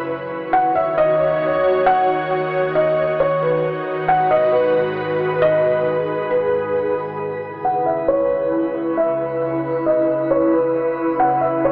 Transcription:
0.09 D#2 D#3 F#4 C#5
0.53 F#5
0.75 E5
0.98 D#5
1.86 F#5
2.75 D#5
3.20 C#5
3.42 B4
3.64 G#2 F#4 B4
4.08 F#5
4.31 D#5
4.52 B4
5.42 G#4 D#5
6.30 B4
7.20 C#2 C#3 E4 B4
7.65 F#5
7.86 E5
8.08 C#5
8.97 E5
9.86 D#5
10.31 C#5
10.54 B4
10.75 F#2
11.20 F#5
11.41 E5
11.65 C#5

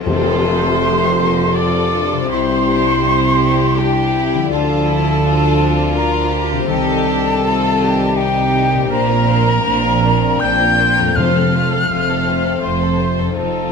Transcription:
Already playing: F3 A4
0.00 C4 F4
0.05 F1 F2 C4 F4 A4 C5 C6, tam-tam
0.44 A3
0.81 A3 G4 C5
1.19 A#3
1.55 C4 F4 A4 D5 D6
1.93 D4
2.13 C3
2.17 G3
2.22 C4
2.26 C2 E4 G4
2.30 C3 G3 E4 C5 C6
2.68 D4
3.04 C4 E4 G4
3.78 D4 G4 G5
4.14 E4
4.34 D3
4.38 F3
4.43 D4
4.51 D2 D3 F3 D4 F4 A4 A5
4.87 E4
5.23 D4 F4
5.59 C4
5.96 D4 F4 A#4 A#5
6.33 G4
6.52 C3
6.57 G3
6.61 C4
6.66 D#3 A4 A5
6.70 C2 C3 D#3 G3 D#4 G4
7.07 D4
7.43 C4 F4 A4
7.81 G4
8.16 D#4 G4 G5
8.73 A#2
8.77 A#3
8.82 C4
8.87 A#1 A#3 D4 A#4
8.91 A#2 C4 D4 C5 A#5
9.09 C4 F4 A#4
9.27 A#3 D4 C5
9.45 C4 F4 A#4
9.63 A#1 A#2 A#3 D4 C5
9.81 C4 F4 A#4
10.00 A#3 D4 C5
10.21 C4 F4 A#4
10.40 A#1 A#2 A#3 D4 C5 G5 G6
10.59 C4 F4 A#4
10.76 A#3 D4 C5
10.95 F2 C4 F4 A#4
11.04 A3
11.08 C4
11.12 A3 F4 C5 F6
11.16 F1 F2 A3 C4 F4 F5
11.33 C4 A4
11.53 A3 F4 C5
11.69 A4
11.73 C4 A4
11.90 F1 F2 A3 F4 C5
12.08 C4 A4
12.26 A3 F4 C5
12.44 C4 A4
12.62 F1 F2 A3 F4 C5 C6
12.80 C4 A4
12.98 A3 F4 C5
13.18 F2 C4 A4
13.24 C4
13.28 D#4
13.33 F2 C4 D#4 F4 A4 A5
13.37 F1 C4 D#4

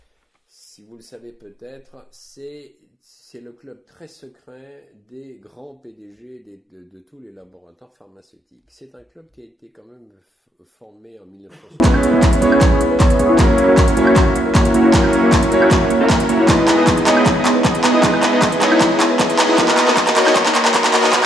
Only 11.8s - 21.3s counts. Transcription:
Already playing: G#3 B3 C#4 E4 B4 C#5
11.82 C#2 G#3 B3 C#4 E4 G#4 B4 C#5, kick, clap, closed hi-hat
11.94 E4, high woodblock
12.03 B3, closed hi-hat
12.14 C#2 B3 C#4 E4 G#4 B4 C#5
12.23 B3, kick, clap, closed hi-hat
12.33 B4, closed hi-hat
12.40 C#2 G#3 B3 C#4 E4 G#4 C#5, closed hi-hat
12.52 E4, high woodblock
12.61 B3, kick, clap, closed hi-hat
12.72 C#2 B3 C#4 E4 G#4 C#5
12.81 B3, closed hi-hat
12.91 B4
13.00 C#2 B3 C#4 E4 G#4 C#5, kick, clap, closed hi-hat
13.10 B4, closed hi-hat
13.19 C#2 B3 C#4 E4 G#4 C#5, closed hi-hat
13.30 E4
13.37 F#1 F#3 A#3 C#4 E4 F#4 A#4 C#5, kick, clap, closed hi-hat
13.49 E4
13.58 A#3, closed hi-hat
13.68 F#1 A#3 C#4 E4 F#4 A#4 C#5
13.78 kick, clap, closed hi-hat
13.88 A#4, closed hi-hat
13.95 F#1 F#3 A#3 C#4 E4 F#4 C#5, closed hi-hat
14.07 E4, high woodblock
14.16 kick, clap, closed hi-hat
14.27 F#1 A#3 C#4 E4 F#4 C#5
14.36 A#3, closed hi-hat
14.46 A#4
14.55 A#3 C#4 E4 F#4 C#5, kick, clap, closed hi-hat
14.65 A#4, closed hi-hat
14.74 F#1 A#3 C#4 E4 F#4 C#5, closed hi-hat
14.85 E4
14.92 F#3 A#3 C#4 E4 F#4 C#5, kick, clap, closed hi-hat
14.96 A#4
15.04 E4, high woodblock
15.13 A#3, closed hi-hat
15.23 F#1 A#3 C#4 E4 F#4 A#4 C#5
15.32 A#3, kick, clap, closed hi-hat
15.43 A#4, closed hi-hat
15.50 F#1 F#3 A#3 C#4 E4 F#4 C#5, closed hi-hat
15.54 C#5
15.62 E4, high woodblock
15.71 A#3, kick, clap, closed hi-hat
15.81 F#1 A#3 C#4 E4 F#4 C#5
15.90 A#3, closed hi-hat
16.01 F#1 A#3 C#4 E4 F#4 A#4
16.10 A#3, kick, clap, closed hi-hat
16.20 A#4, closed hi-hat
16.29 F#1 A#3 C#4 E4 F#4 C#5, closed hi-hat
16.40 E4
16.46 G#3 B3 D#4 E4 G#4 D#5, kick, clap, closed hi-hat, riser
16.50 B4
16.59 E4
16.68 B3, clap, closed hi-hat
16.78 E1 B3 D#4 E4 G#4 B4 D#5
16.87 B3, kick, clap, closed hi-hat
16.97 B4, closed hi-hat
17.05 E1 G#3 B3 D#4 E4 G#4 C#5 D#5, clap, closed hi-hat
17.17 E4, high woodblock
17.26 B3, kick, clap, closed hi-hat
17.36 B3 D#4 E4 G#4 D#5
17.45 B3, clap, closed hi-hat
17.56 B4
17.65 B3 D#4 E4 G#4 D#5, kick, clap, closed hi-hat
17.75 B4, closed hi-hat
17.84 E1 B3 D#4 E4 G#4 D#5, clap, closed hi-hat
17.94 E4
18.01 G#3 B3 D#4 E4 G#4 B4 D#5, kick, clap, closed hi-hat
18.14 E4, high woodblock
18.23 B3, clap, closed hi-hat
18.33 E1 B3 D#4 E4 G#4 B4 D#5
18.42 B3, kick, clap, closed hi-hat
18.52 B4, closed hi-hat
18.59 E1 G#3 B3 D#4 E4 G#4 D#5, clap, closed hi-hat
18.63 C#5
18.72 E4, high woodblock
18.81 B3, kick, clap, closed hi-hat
18.91 E1 B3 D#4 E4 G#4 D#5
19.00 B3, clap, closed hi-hat
19.10 B4
19.19 B3 D#4 E4 G#4 D#5, kick, clap, closed hi-hat
19.30 B4, closed hi-hat
19.39 E2 B3 D#4 E4 G#4 D#5, clap, closed hi-hat
19.49 E4
19.56 A#3 B3 D#4 F#4 A#4 B4 D#5, kick, clap, closed hi-hat
19.68 D#4, clap
19.77 A#3, clap, closed hi-hat
19.88 B1 B3 D#4 F#4 A#4 D#5, clap
19.97 A#3, kick, clap, closed hi-hat
20.07 A#4, clap, closed hi-hat
20.14 B1 A#3 B3 D#4 F#4 A#4 C#5 D#5, clap, closed hi-hat
20.27 D#4, clap, high woodblock
20.36 A#3, kick, clap, closed hi-hat
20.46 B1 B3 D#4 F#4 A#4 D#5, clap
20.55 A#3, clap, closed hi-hat
20.65 A#4, clap
20.74 B1 B3 D#4 F#4 A#4 D#5, kick, clap, closed hi-hat
20.84 A#4, clap, closed hi-hat
20.94 B1 A#3 B3 D#4 F#4 A#4 D#5, clap, closed hi-hat
21.04 D#4, clap
21.11 B3 D#4 F#4 A#4 D#5, kick, clap, closed hi-hat
21.15 B4

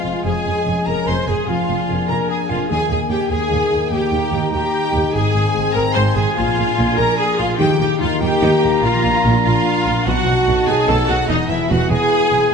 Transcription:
Already playing: F3 G#3 C4 F4 C5 F5 G#5
0.04 F1 F2 G#4
0.15 C4
0.23 F1 F2 F3 C#4 G#4 G#5
0.36 G#3
0.45 F1 F2 C#4
0.57 G#4
0.65 F1 F2 C#4
0.77 C#5
0.86 F1 F2 A#4 G#5 A#5
0.98 C#5
1.07 F1 F2 C5 C6
1.18 C#5
1.26 F1 F2 G#4 G#5
1.39 C#4
1.47 F1 F2 F3 A#3 D4 F4 F5
1.59 A#3
1.69 F1 F2 D4
1.79 G#4
1.88 F1 F2 A#4
2.00 D5
2.08 F1 F2 A#4 G#5 A#5
2.29 G#4 G#5
2.40 D5
2.48 F1 F2 F4 A#4 F5
2.60 D4
2.69 D#2 D#3 D#4 G#4 G#5
2.79 A#3
2.89 D#2 D#4 G#4 G#5
3.01 G#4
3.09 D#2 G4 A#4 G5
3.20 D#5
3.30 D#2 G#4 G#5
3.40 A#5
3.50 D#2
3.61 D#5
3.71 D#2 A#4
3.81 D#4
3.90 D#2 D#3 G4 G5 A#5
4.01 A#3
4.12 D#2 D#4
4.22 A#4
4.32 D#2 D#4
4.43 D#5
4.50 D#2 G4 G5
4.54 D#2
4.63 D#5
4.73 A#5
4.84 D#5
4.93 D#2 A#4
5.05 D#4
5.11 G#2 C4 G#4 G#5
5.15 G#1 G#2 G#5
5.25 D#3
5.34 G#1 G#2 C4
5.45 D#4
5.54 G#1 G#2 G#4
5.65 C5
5.73 G#1 G#2 A#4 D#5 A#5
5.86 G#5
5.94 G#1 G#2 C5 D#5 C6
6.06 C5
6.15 G#1 G#2 G#4 G#5
6.27 C4
6.35 A#1 A#2 A#3 D4 F4 F5
6.47 F3
6.57 A#1 A#2 A#3
6.67 D4
6.77 A#1 A#2 G#4
6.96 A#1 A#2 A#4 D5 A#5
7.08 G#5
7.17 G#4 D5 G#5
7.28 A#4
7.38 A#1 A#2 F4 G#4 F5
7.49 A#3
7.57 D#2 D#3 D#4 G4 G5 A#5
7.69 A#3
7.78 D#2 D#3 D#4 G4 G5
7.89 A#4
7.99 D#2 D#3 D#4 F4 F5
8.10 D#5
8.20 D#2 D#3 G4 G5 A#5
8.30 D#5
8.42 D#2 D#3
8.51 D#5
8.63 D#2 D#3
8.73 D#4
8.82 A#1 A#2 D4 F4 F5
8.93 F3
9.03 A#1 A#2 D4
9.14 F4
9.24 A#1 A#2 A#4
9.44 A#1 A#2 F4 F5
9.65 F5
9.76 D5
9.85 A#1 A#2
9.96 D4
10.05 B1 B2 F#3 D#4 F#4 F#5 A5
10.17 F#3
10.26 B1 B2 B3
10.37 D#4
10.46 B1 B2 A4
10.58 B4
10.67 B1 B2 G#4 D#5 G#5
10.78 A5
10.88 B1 B2 A4 A5
11.07 B1 B2 F#4 A4 F#5
11.19 B3
11.28 E1 E2 E3 B3 D#4 E4 D#5 G#5
11.48 E1 E2 E4 E5
11.60 G#4
11.69 E1 E2 F#4 B4 F#5
11.81 E5
11.90 E1 E2 G#4 G#5
12.01 B5
12.22 E5
12.31 E1 E2 B4
12.43 E4

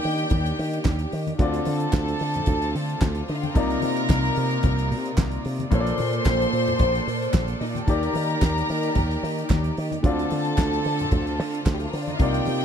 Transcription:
Already playing: D#3 A#3 D4 G4 D5 G5
0.03 D#3, open hi-hat
0.18 closed hi-hat
0.30 D#2, kick, closed hi-hat, muted conga, low conga
0.46 closed hi-hat
0.59 D#3, open hi-hat
0.73 closed hi-hat
0.84 D#2, kick, snare, clap, closed hi-hat, high conga
0.99 closed hi-hat
1.12 D#3, open hi-hat
1.27 closed hi-hat, high conga
1.39 D2 D3 A3 C4 F4 A4 D5 A5, kick, closed hi-hat, muted conga
1.54 closed hi-hat
1.65 D3, open hi-hat, muted conga
1.80 closed hi-hat
1.93 D2, kick, snare, clap, closed hi-hat, high conga
2.08 closed hi-hat
2.19 D3, open hi-hat
2.34 closed hi-hat, low conga
2.46 D2, kick, closed hi-hat, muted conga, low conga
2.62 closed hi-hat
2.75 D3, open hi-hat
2.90 closed hi-hat
3.01 D2, kick, snare, clap, closed hi-hat, high conga
3.15 closed hi-hat
3.28 D3 D#4 D#5, open hi-hat
3.35 F4 F5
3.43 G4 G5, closed hi-hat, high conga
3.49 A4 A5
3.54 C2 C3 A#3 D#4 F4 A#4 D5 A#5, kick, closed hi-hat, muted conga
3.70 closed hi-hat
3.82 C3, open hi-hat, muted conga
3.97 closed hi-hat
4.09 C2, kick, snare, clap, closed hi-hat, high conga
4.25 closed hi-hat
4.36 C3, open hi-hat
4.51 closed hi-hat
4.63 C2, kick, closed hi-hat, muted conga, low conga
4.79 closed hi-hat
4.91 C3, open hi-hat, muted conga
5.06 closed hi-hat
5.17 C2, kick, snare, clap, closed hi-hat, high conga
5.31 closed hi-hat
5.45 C3, open hi-hat
5.59 closed hi-hat, high conga
5.71 A#1 A#2 A#3 A4 C5 C#5 C6, kick, closed hi-hat, muted conga
5.80 D5
5.87 closed hi-hat
5.98 A#2, open hi-hat, muted conga
6.13 closed hi-hat
6.26 A#1, kick, snare, clap, closed hi-hat, high conga
6.42 closed hi-hat
6.53 A#2, open hi-hat
6.67 closed hi-hat, low conga
6.79 A#1, kick, closed hi-hat, muted conga, low conga
6.95 closed hi-hat
7.07 A#2, open hi-hat, muted conga
7.22 closed hi-hat
7.33 A#1, kick, snare, clap, closed hi-hat, high conga
7.48 closed hi-hat
7.61 A#2 D#4 D#5, open hi-hat
7.68 F4 F5
7.75 G4 G5, closed hi-hat, high conga
7.81 A4 A5
7.87 D#2 D#3 A#3 G4 A#4 D5 A#5, kick, closed hi-hat, muted conga
8.03 closed hi-hat
8.14 D#3, open hi-hat, muted conga
8.29 closed hi-hat
8.41 D#2, kick, snare, clap, closed hi-hat, high conga
8.58 closed hi-hat
8.69 D#3, open hi-hat
8.83 closed hi-hat
8.95 D#2, kick, closed hi-hat, muted conga, low conga
9.11 closed hi-hat
9.23 D#3, open hi-hat, muted conga
9.39 closed hi-hat
9.50 D#2, kick, snare, clap, closed hi-hat, high conga
9.64 closed hi-hat
9.77 D#3, open hi-hat
9.92 closed hi-hat, high conga
10.03 D2 D3 A3 C4 F4 A4 D5 A5, kick, closed hi-hat, muted conga
10.19 closed hi-hat
10.30 D3, open hi-hat, muted conga
10.45 closed hi-hat
10.58 D2, kick, snare, clap, closed hi-hat, high conga
10.73 closed hi-hat
10.84 D3, open hi-hat
10.99 closed hi-hat, low conga
11.11 D2, kick, closed hi-hat, muted conga, low conga
11.27 closed hi-hat
11.40 D3, open hi-hat
11.55 closed hi-hat
11.66 D2, kick, snare, clap, closed hi-hat, high conga
11.73 G3 G4
11.80 A3 A4, closed hi-hat
11.87 A#3 A#4
11.93 D3 C4 C5, open hi-hat
12.01 D4 D5
12.07 D#4 D#5, closed hi-hat, high conga
12.15 C3 F4 F5
12.19 C2 C3 A#3 D#4 F4 G4 D5 G5, kick, closed hi-hat, muted conga
12.34 closed hi-hat
12.46 C3, open hi-hat, muted conga
12.61 closed hi-hat

